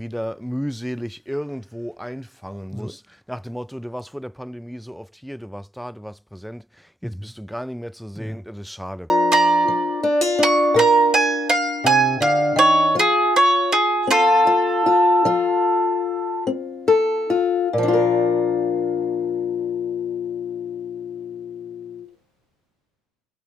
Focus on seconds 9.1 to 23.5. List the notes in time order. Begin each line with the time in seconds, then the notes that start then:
Already playing: A#2 F3 D4 F4 A#4 A#5
9.32 D5 A#5
9.68 F3
10.03 D4
10.21 F4
10.39 D4
10.43 C#6
10.74 A#2 A#4
10.79 A#5
11.14 G#5
11.50 F5
11.84 C3 G#5
12.20 D3 F5
12.56 D#3 C#5
12.95 F3 F4
12.99 G#4
13.36 C#5
13.72 G#4
14.07 C4 F4 A4
14.47 F4
14.86 F4
15.25 F3 F4
16.47 C4
16.88 A4
17.30 F4
17.73 A#2
17.78 F3
17.83 D4
17.88 F4
17.93 A#4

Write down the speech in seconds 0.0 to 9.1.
wieder mühselig irgendwo einfangen muss. Nach dem Motto, du warst vor der Pandemie so oft hier, du warst da, du warst präsent, jetzt bist du gar nicht mehr zu sehen. Das ist schade,